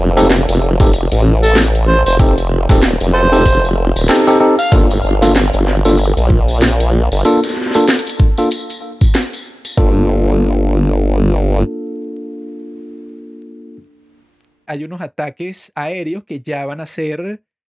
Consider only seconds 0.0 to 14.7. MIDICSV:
0, 0, Header, 1, 5, 480
1, 0, Start_track
1, 0, Key_signature, -2, "minor"
1, 0, Tempo, 631579
1, 1669, Time_signature, 4, 2, 24, 8
1, 11144, End_track
2, 0, Start_track
2, 0, Title_t, "Harmonica"
2, 0, Program_c, 0, 22
2, 1089, Note_on_c, 0, 69, 96
2, 1203, Note_off_c, 0, 69, 0
2, 1429, Note_on_c, 0, 72, 88
2, 1519, Note_off_c, 0, 72, 0
2, 1569, Note_on_c, 0, 72, 76
2, 1633, Note_off_c, 0, 72, 0
2, 2387, Note_on_c, 0, 69, 70
2, 2387, Note_on_c, 0, 72, 100
2, 2436, Note_off_c, 0, 69, 0
2, 2768, Note_off_c, 0, 72, 0
2, 3487, Note_on_c, 0, 77, 94
2, 3588, Note_off_c, 0, 77, 0
2, 11144, End_track
3, 0, Start_track
3, 0, Title_t, "Tine electric piano"
3, 0, Program_c, 1, 4
3, 128, Note_on_c, 1, 60, 97
3, 129, Note_on_c, 1, 63, 88
3, 129, Note_on_c, 1, 67, 87
3, 129, Note_on_c, 1, 69, 104
3, 204, Note_off_c, 1, 60, 0
3, 204, Note_off_c, 1, 63, 0
3, 204, Note_off_c, 1, 67, 0
3, 204, Note_off_c, 1, 69, 0
3, 610, Note_on_c, 1, 63, 86
3, 610, Note_on_c, 1, 67, 85
3, 610, Note_on_c, 1, 69, 104
3, 611, Note_on_c, 1, 60, 93
3, 684, Note_off_c, 1, 67, 0
3, 685, Note_off_c, 1, 60, 0
3, 685, Note_off_c, 1, 63, 0
3, 685, Note_off_c, 1, 69, 0
3, 1668, Note_on_c, 1, 60, 99
3, 1668, Note_on_c, 1, 63, 92
3, 1668, Note_on_c, 1, 67, 90
3, 1668, Note_on_c, 1, 69, 106
3, 1774, Note_off_c, 1, 60, 0
3, 1774, Note_off_c, 1, 63, 0
3, 1774, Note_off_c, 1, 67, 0
3, 1774, Note_off_c, 1, 69, 0
3, 2048, Note_on_c, 1, 63, 85
3, 2049, Note_on_c, 1, 60, 93
3, 2049, Note_on_c, 1, 67, 86
3, 2049, Note_on_c, 1, 69, 102
3, 2124, Note_off_c, 1, 60, 0
3, 2124, Note_off_c, 1, 63, 0
3, 2124, Note_off_c, 1, 67, 0
3, 2124, Note_off_c, 1, 69, 0
3, 2526, Note_on_c, 1, 60, 91
3, 2526, Note_on_c, 1, 63, 86
3, 2526, Note_on_c, 1, 67, 84
3, 2526, Note_on_c, 1, 69, 98
3, 2603, Note_off_c, 1, 60, 0
3, 2603, Note_off_c, 1, 63, 0
3, 2603, Note_off_c, 1, 67, 0
3, 2603, Note_off_c, 1, 69, 0
3, 3107, Note_on_c, 1, 60, 92
3, 3107, Note_on_c, 1, 63, 86
3, 3107, Note_on_c, 1, 67, 82
3, 3108, Note_on_c, 1, 69, 99
3, 3227, Note_off_c, 1, 60, 0
3, 3227, Note_off_c, 1, 63, 0
3, 3227, Note_off_c, 1, 67, 0
3, 3227, Note_off_c, 1, 69, 0
3, 3247, Note_on_c, 1, 60, 88
3, 3247, Note_on_c, 1, 63, 84
3, 3247, Note_on_c, 1, 67, 85
3, 3247, Note_on_c, 1, 69, 99
3, 3323, Note_off_c, 1, 60, 0
3, 3323, Note_off_c, 1, 63, 0
3, 3323, Note_off_c, 1, 67, 0
3, 3323, Note_off_c, 1, 69, 0
3, 3346, Note_on_c, 1, 60, 85
3, 3346, Note_on_c, 1, 63, 78
3, 3346, Note_on_c, 1, 67, 78
3, 3346, Note_on_c, 1, 69, 93
3, 3453, Note_off_c, 1, 60, 0
3, 3453, Note_off_c, 1, 63, 0
3, 3453, Note_off_c, 1, 67, 0
3, 3453, Note_off_c, 1, 69, 0
3, 3587, Note_on_c, 1, 58, 94
3, 3587, Note_on_c, 1, 62, 84
3, 3587, Note_on_c, 1, 69, 106
3, 3588, Note_on_c, 1, 65, 86
3, 3694, Note_off_c, 1, 58, 0
3, 3694, Note_off_c, 1, 62, 0
3, 3694, Note_off_c, 1, 65, 0
3, 3694, Note_off_c, 1, 69, 0
3, 3967, Note_on_c, 1, 58, 89
3, 3967, Note_on_c, 1, 62, 79
3, 3967, Note_on_c, 1, 69, 94
3, 3968, Note_on_c, 1, 65, 83
3, 4043, Note_off_c, 1, 58, 0
3, 4043, Note_off_c, 1, 62, 0
3, 4043, Note_off_c, 1, 65, 0
3, 4043, Note_off_c, 1, 69, 0
3, 4448, Note_on_c, 1, 58, 84
3, 4448, Note_on_c, 1, 62, 79
3, 4448, Note_on_c, 1, 65, 77
3, 4448, Note_on_c, 1, 69, 95
3, 4523, Note_off_c, 1, 58, 0
3, 4523, Note_off_c, 1, 62, 0
3, 4524, Note_off_c, 1, 65, 0
3, 4524, Note_off_c, 1, 69, 0
3, 5510, Note_on_c, 1, 58, 93
3, 5510, Note_on_c, 1, 62, 85
3, 5510, Note_on_c, 1, 65, 86
3, 5510, Note_on_c, 1, 69, 104
3, 5615, Note_off_c, 1, 58, 0
3, 5615, Note_off_c, 1, 62, 0
3, 5615, Note_off_c, 1, 65, 0
3, 5615, Note_off_c, 1, 69, 0
3, 5891, Note_on_c, 1, 58, 86
3, 5891, Note_on_c, 1, 62, 81
3, 5891, Note_on_c, 1, 65, 78
3, 5891, Note_on_c, 1, 69, 98
3, 5965, Note_off_c, 1, 58, 0
3, 5965, Note_off_c, 1, 62, 0
3, 5965, Note_off_c, 1, 65, 0
3, 5965, Note_off_c, 1, 69, 0
3, 6371, Note_on_c, 1, 58, 82
3, 6371, Note_on_c, 1, 62, 77
3, 6371, Note_on_c, 1, 65, 79
3, 6371, Note_on_c, 1, 69, 95
3, 6445, Note_off_c, 1, 58, 0
3, 6445, Note_off_c, 1, 62, 0
3, 6445, Note_off_c, 1, 65, 0
3, 6445, Note_off_c, 1, 69, 0
3, 7430, Note_on_c, 1, 58, 78
3, 7430, Note_on_c, 1, 65, 72
3, 7431, Note_on_c, 1, 62, 71
3, 7431, Note_on_c, 1, 69, 87
3, 10459, Note_off_c, 1, 58, 0
3, 10459, Note_off_c, 1, 62, 0
3, 10459, Note_off_c, 1, 65, 0
3, 10459, Note_off_c, 1, 69, 0
3, 11144, End_track
4, 0, Start_track
4, 0, Title_t, "Wobble bass"
4, 0, Program_c, 2, 39
4, 0, Note_on_c, 2, 29, 98
4, 348, Note_off_c, 2, 29, 0
4, 370, Note_on_c, 2, 29, 96
4, 827, Note_off_c, 2, 29, 0
4, 850, Note_on_c, 2, 33, 98
4, 1547, Note_off_c, 2, 33, 0
4, 1568, Note_on_c, 2, 29, 97
4, 2026, Note_off_c, 2, 29, 0
4, 2047, Note_on_c, 2, 27, 98
4, 2266, Note_off_c, 2, 27, 0
4, 2288, Note_on_c, 2, 29, 96
4, 2986, Note_off_c, 2, 29, 0
4, 3008, Note_on_c, 2, 27, 101
4, 3108, Note_off_c, 2, 27, 0
4, 3587, Note_on_c, 2, 31, 96
4, 3812, Note_off_c, 2, 31, 0
4, 3828, Note_on_c, 2, 31, 95
4, 4186, Note_off_c, 2, 31, 0
4, 4210, Note_on_c, 2, 31, 90
4, 4667, Note_off_c, 2, 31, 0
4, 4689, Note_on_c, 2, 34, 93
4, 5387, Note_off_c, 2, 34, 0
4, 5410, Note_on_c, 2, 31, 90
4, 5493, Note_off_c, 2, 31, 0
4, 7428, Note_on_c, 2, 31, 93
4, 8838, Note_off_c, 2, 31, 0
4, 11144, End_track
5, 0, Start_track
5, 0, Title_t, "Drums"
5, 130, Note_on_c, 9, 40, 59
5, 140, Note_on_c, 9, 54, 70
5, 206, Note_off_c, 9, 40, 0
5, 216, Note_off_c, 9, 54, 0
5, 225, Note_on_c, 9, 54, 59
5, 231, Note_on_c, 9, 38, 115
5, 231, Note_on_c, 9, 42, 81
5, 301, Note_off_c, 9, 54, 0
5, 307, Note_off_c, 9, 38, 0
5, 307, Note_off_c, 9, 42, 0
5, 371, Note_on_c, 9, 42, 55
5, 373, Note_on_c, 9, 54, 36
5, 447, Note_off_c, 9, 42, 0
5, 449, Note_off_c, 9, 54, 0
5, 608, Note_on_c, 9, 36, 102
5, 609, Note_on_c, 9, 54, 81
5, 610, Note_on_c, 9, 42, 36
5, 684, Note_off_c, 9, 36, 0
5, 685, Note_off_c, 9, 54, 0
5, 686, Note_off_c, 9, 42, 0
5, 710, Note_on_c, 9, 42, 78
5, 713, Note_on_c, 9, 54, 64
5, 786, Note_off_c, 9, 42, 0
5, 789, Note_off_c, 9, 54, 0
5, 849, Note_on_c, 9, 42, 52
5, 860, Note_on_c, 9, 54, 38
5, 925, Note_off_c, 9, 42, 0
5, 936, Note_off_c, 9, 54, 0
5, 1087, Note_on_c, 9, 54, 71
5, 1163, Note_off_c, 9, 54, 0
5, 1187, Note_on_c, 9, 38, 114
5, 1187, Note_on_c, 9, 42, 80
5, 1191, Note_on_c, 9, 54, 66
5, 1263, Note_off_c, 9, 38, 0
5, 1263, Note_off_c, 9, 42, 0
5, 1267, Note_off_c, 9, 54, 0
5, 1329, Note_on_c, 9, 42, 53
5, 1331, Note_on_c, 9, 54, 36
5, 1405, Note_off_c, 9, 42, 0
5, 1407, Note_off_c, 9, 54, 0
5, 1567, Note_on_c, 9, 54, 87
5, 1568, Note_on_c, 9, 42, 36
5, 1643, Note_off_c, 9, 54, 0
5, 1644, Note_off_c, 9, 42, 0
5, 1667, Note_on_c, 9, 36, 116
5, 1667, Note_on_c, 9, 42, 85
5, 1672, Note_on_c, 9, 54, 70
5, 1743, Note_off_c, 9, 36, 0
5, 1743, Note_off_c, 9, 42, 0
5, 1748, Note_off_c, 9, 54, 0
5, 1807, Note_on_c, 9, 42, 53
5, 1810, Note_on_c, 9, 54, 38
5, 1883, Note_off_c, 9, 42, 0
5, 1886, Note_off_c, 9, 54, 0
5, 2047, Note_on_c, 9, 36, 104
5, 2048, Note_on_c, 9, 40, 59
5, 2048, Note_on_c, 9, 42, 39
5, 2048, Note_on_c, 9, 54, 76
5, 2123, Note_off_c, 9, 36, 0
5, 2124, Note_off_c, 9, 40, 0
5, 2124, Note_off_c, 9, 42, 0
5, 2124, Note_off_c, 9, 54, 0
5, 2147, Note_on_c, 9, 38, 116
5, 2147, Note_on_c, 9, 42, 83
5, 2148, Note_on_c, 9, 54, 62
5, 2223, Note_off_c, 9, 38, 0
5, 2223, Note_off_c, 9, 42, 0
5, 2224, Note_off_c, 9, 54, 0
5, 2284, Note_on_c, 9, 54, 39
5, 2289, Note_on_c, 9, 42, 58
5, 2360, Note_off_c, 9, 54, 0
5, 2365, Note_off_c, 9, 42, 0
5, 2529, Note_on_c, 9, 42, 38
5, 2532, Note_on_c, 9, 54, 73
5, 2605, Note_off_c, 9, 42, 0
5, 2608, Note_off_c, 9, 54, 0
5, 2626, Note_on_c, 9, 36, 62
5, 2628, Note_on_c, 9, 42, 79
5, 2630, Note_on_c, 9, 54, 64
5, 2702, Note_off_c, 9, 36, 0
5, 2704, Note_off_c, 9, 42, 0
5, 2706, Note_off_c, 9, 54, 0
5, 2773, Note_on_c, 9, 54, 36
5, 2849, Note_off_c, 9, 54, 0
5, 3010, Note_on_c, 9, 42, 38
5, 3013, Note_on_c, 9, 54, 74
5, 3086, Note_off_c, 9, 42, 0
5, 3089, Note_off_c, 9, 54, 0
5, 3108, Note_on_c, 9, 54, 67
5, 3109, Note_on_c, 9, 38, 115
5, 3109, Note_on_c, 9, 42, 84
5, 3184, Note_off_c, 9, 54, 0
5, 3185, Note_off_c, 9, 38, 0
5, 3185, Note_off_c, 9, 42, 0
5, 3250, Note_on_c, 9, 42, 55
5, 3252, Note_on_c, 9, 54, 37
5, 3326, Note_off_c, 9, 42, 0
5, 3328, Note_off_c, 9, 54, 0
5, 3487, Note_on_c, 9, 54, 76
5, 3489, Note_on_c, 9, 42, 38
5, 3563, Note_off_c, 9, 54, 0
5, 3565, Note_off_c, 9, 42, 0
5, 3586, Note_on_c, 9, 54, 62
5, 3588, Note_on_c, 9, 36, 117
5, 3590, Note_on_c, 9, 42, 82
5, 3662, Note_off_c, 9, 54, 0
5, 3664, Note_off_c, 9, 36, 0
5, 3666, Note_off_c, 9, 42, 0
5, 3729, Note_on_c, 9, 54, 44
5, 3731, Note_on_c, 9, 42, 52
5, 3805, Note_off_c, 9, 54, 0
5, 3807, Note_off_c, 9, 42, 0
5, 3968, Note_on_c, 9, 54, 70
5, 3972, Note_on_c, 9, 40, 56
5, 4044, Note_off_c, 9, 54, 0
5, 4048, Note_off_c, 9, 40, 0
5, 4068, Note_on_c, 9, 54, 66
5, 4071, Note_on_c, 9, 38, 115
5, 4071, Note_on_c, 9, 42, 80
5, 4144, Note_off_c, 9, 54, 0
5, 4147, Note_off_c, 9, 38, 0
5, 4147, Note_off_c, 9, 42, 0
5, 4205, Note_on_c, 9, 54, 34
5, 4210, Note_on_c, 9, 42, 57
5, 4281, Note_off_c, 9, 54, 0
5, 4286, Note_off_c, 9, 42, 0
5, 4310, Note_on_c, 9, 38, 35
5, 4386, Note_off_c, 9, 38, 0
5, 4445, Note_on_c, 9, 54, 80
5, 4450, Note_on_c, 9, 42, 36
5, 4521, Note_off_c, 9, 54, 0
5, 4526, Note_off_c, 9, 42, 0
5, 4542, Note_on_c, 9, 54, 61
5, 4548, Note_on_c, 9, 42, 80
5, 4618, Note_off_c, 9, 54, 0
5, 4624, Note_off_c, 9, 42, 0
5, 4690, Note_on_c, 9, 42, 52
5, 4691, Note_on_c, 9, 54, 38
5, 4766, Note_off_c, 9, 42, 0
5, 4767, Note_off_c, 9, 54, 0
5, 4789, Note_on_c, 9, 36, 102
5, 4865, Note_off_c, 9, 36, 0
5, 4927, Note_on_c, 9, 54, 81
5, 5003, Note_off_c, 9, 54, 0
5, 5027, Note_on_c, 9, 54, 64
5, 5031, Note_on_c, 9, 38, 113
5, 5031, Note_on_c, 9, 42, 80
5, 5103, Note_off_c, 9, 54, 0
5, 5107, Note_off_c, 9, 38, 0
5, 5107, Note_off_c, 9, 42, 0
5, 5170, Note_on_c, 9, 42, 54
5, 5173, Note_on_c, 9, 54, 40
5, 5246, Note_off_c, 9, 42, 0
5, 5249, Note_off_c, 9, 54, 0
5, 5410, Note_on_c, 9, 54, 77
5, 5411, Note_on_c, 9, 42, 36
5, 5486, Note_off_c, 9, 54, 0
5, 5487, Note_off_c, 9, 42, 0
5, 5508, Note_on_c, 9, 54, 65
5, 5510, Note_on_c, 9, 42, 80
5, 5584, Note_off_c, 9, 54, 0
5, 5586, Note_off_c, 9, 42, 0
5, 5651, Note_on_c, 9, 38, 16
5, 5651, Note_on_c, 9, 42, 51
5, 5651, Note_on_c, 9, 54, 37
5, 5676, Note_off_c, 9, 38, 0
5, 5676, Note_on_c, 9, 38, 18
5, 5701, Note_off_c, 9, 38, 0
5, 5701, Note_on_c, 9, 38, 21
5, 5727, Note_off_c, 9, 38, 0
5, 5727, Note_off_c, 9, 42, 0
5, 5727, Note_off_c, 9, 54, 0
5, 5727, Note_on_c, 9, 38, 22
5, 5751, Note_off_c, 9, 38, 0
5, 5751, Note_on_c, 9, 38, 25
5, 5787, Note_off_c, 9, 38, 0
5, 5787, Note_on_c, 9, 38, 28
5, 5823, Note_off_c, 9, 38, 0
5, 5823, Note_on_c, 9, 38, 30
5, 5858, Note_off_c, 9, 38, 0
5, 5858, Note_on_c, 9, 38, 33
5, 5882, Note_on_c, 9, 54, 79
5, 5893, Note_on_c, 9, 40, 54
5, 5934, Note_off_c, 9, 38, 0
5, 5958, Note_off_c, 9, 54, 0
5, 5969, Note_off_c, 9, 40, 0
5, 5984, Note_on_c, 9, 54, 66
5, 5993, Note_on_c, 9, 38, 113
5, 5993, Note_on_c, 9, 42, 77
5, 6060, Note_off_c, 9, 54, 0
5, 6069, Note_off_c, 9, 38, 0
5, 6069, Note_off_c, 9, 42, 0
5, 6073, Note_on_c, 9, 42, 61
5, 6130, Note_on_c, 9, 54, 36
5, 6133, Note_off_c, 9, 42, 0
5, 6133, Note_on_c, 9, 42, 53
5, 6152, Note_off_c, 9, 42, 0
5, 6152, Note_on_c, 9, 42, 52
5, 6206, Note_off_c, 9, 54, 0
5, 6228, Note_off_c, 9, 42, 0
5, 6229, Note_on_c, 9, 36, 102
5, 6305, Note_off_c, 9, 36, 0
5, 6366, Note_on_c, 9, 54, 80
5, 6374, Note_on_c, 9, 42, 37
5, 6442, Note_off_c, 9, 54, 0
5, 6450, Note_off_c, 9, 42, 0
5, 6467, Note_on_c, 9, 54, 64
5, 6474, Note_on_c, 9, 42, 76
5, 6543, Note_off_c, 9, 54, 0
5, 6550, Note_off_c, 9, 42, 0
5, 6608, Note_on_c, 9, 54, 38
5, 6613, Note_on_c, 9, 42, 52
5, 6684, Note_off_c, 9, 54, 0
5, 6689, Note_off_c, 9, 42, 0
5, 6848, Note_on_c, 9, 54, 69
5, 6850, Note_on_c, 9, 36, 99
5, 6924, Note_off_c, 9, 54, 0
5, 6926, Note_off_c, 9, 36, 0
5, 6949, Note_on_c, 9, 54, 59
5, 6953, Note_on_c, 9, 38, 114
5, 6953, Note_on_c, 9, 42, 78
5, 7025, Note_off_c, 9, 54, 0
5, 7029, Note_off_c, 9, 38, 0
5, 7029, Note_off_c, 9, 42, 0
5, 7093, Note_on_c, 9, 42, 52
5, 7096, Note_on_c, 9, 54, 37
5, 7169, Note_off_c, 9, 42, 0
5, 7172, Note_off_c, 9, 54, 0
5, 7332, Note_on_c, 9, 54, 76
5, 7333, Note_on_c, 9, 42, 35
5, 7408, Note_off_c, 9, 54, 0
5, 7409, Note_off_c, 9, 42, 0
5, 7429, Note_on_c, 9, 36, 99
5, 7505, Note_off_c, 9, 36, 0
5, 11144, End_track
0, 0, End_of_file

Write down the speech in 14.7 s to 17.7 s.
hay unos ataques aéreos que ya van a ser